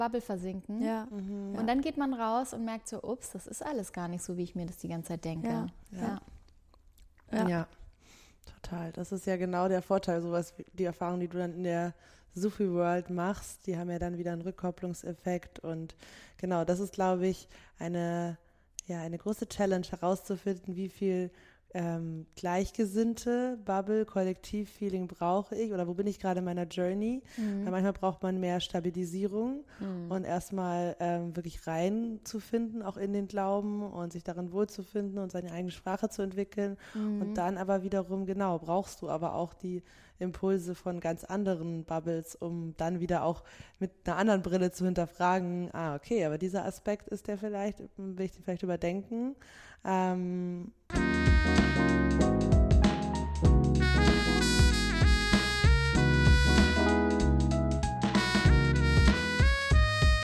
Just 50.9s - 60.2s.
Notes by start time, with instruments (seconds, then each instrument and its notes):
50.92 upright bass D#2, tine electric piano F#3 A#3 C#4, muted trumpet F4, closed hi-hat
50.97 tine electric piano D#4 F4, muted trumpet D#4
51.14 closed hi-hat
51.26 kick, closed hi-hat
51.45 tine electric piano F#3 A#3 C#4 D#4 F#4, closed hi-hat
51.56 upright bass C#2, snare, closed hi-hat
51.76 tine electric piano F#3 A#3 C#4 D#4 F4, closed hi-hat
51.89 closed hi-hat
52.11 closed hi-hat
52.18 upright bass G#1, tine electric piano E3 G#3 C4 F#4 D#5, closed hi-hat
52.41 closed hi-hat
52.52 tine electric piano E5, kick, closed hi-hat
52.71 kick, closed hi-hat
52.82 upright bass D2, tine electric piano G#5, snare, closed hi-hat
53.02 closed hi-hat
53.14 tine electric piano A#5, closed hi-hat
53.35 closed hi-hat
53.43 upright bass C#2, tine electric piano E3 G#3 B3 D#4 F#4, kick, closed hi-hat
53.64 closed hi-hat
53.75 closed hi-hat
53.80 muted trumpet F#4
53.94 tine electric piano E3 G#3 B3 D#4 G#4, closed hi-hat
53.99 muted trumpet G#4
54.05 upright bass A#1, snare, closed hi-hat
54.25 tine electric piano E3 G#3 B3 D#4, closed hi-hat
54.29 tine electric piano F4
54.36 tine electric piano F#4, closed hi-hat
54.41 muted trumpet B4
54.59 kick, closed hi-hat
54.70 upright bass G#1, muted trumpet G#4, closed hi-hat
54.90 muted trumpet E4, closed hi-hat
55.01 muted trumpet G#4, kick, closed hi-hat
55.21 closed hi-hat
55.32 upright bass B1, snare, closed hi-hat
55.51 closed hi-hat
55.64 upright bass C#2, muted trumpet A#4, kick, closed hi-hat
55.85 closed hi-hat
55.93 upright bass C#2, tine electric piano E3 G#3 B3 D#4 F#4, closed hi-hat
55.98 muted trumpet B4
56.14 closed hi-hat
56.25 kick, closed hi-hat
56.45 tine electric piano E3 G#3 B3 D#4, closed hi-hat
56.49 tine electric piano F#4
56.56 upright bass D#2, snare, closed hi-hat
56.76 tine electric piano G#3 B3 D#4 E4, closed hi-hat
56.80 tine electric piano G4
56.86 tine electric piano G#4, closed hi-hat
57.10 closed hi-hat
57.20 upright bass C#2, closed hi-hat
57.40 closed hi-hat
57.51 tine electric piano E5, closed hi-hat
57.71 closed hi-hat
57.83 upright bass B1, tine electric piano G#5, closed hi-hat
58.02 snare, closed hi-hat
58.14 muted trumpet F#4, tine electric piano B5, snare, closed hi-hat
58.35 snare, closed hi-hat
58.44 upright bass C#2, tine electric piano E3 G#3 B3 D#4 F#4, kick, closed hi-hat
58.50 muted trumpet A#4
58.64 closed hi-hat
58.74 muted trumpet B4, closed hi-hat
58.81 muted trumpet A#4
58.97 kick, closed hi-hat
59.05 snare, closed hi-hat
59.12 muted trumpet B4
59.39 kick, closed hi-hat
59.43 muted trumpet C#5
59.61 closed hi-hat
59.70 upright bass G#2, muted trumpet D#5, kick, closed hi-hat
60.02 kick, closed hi-hat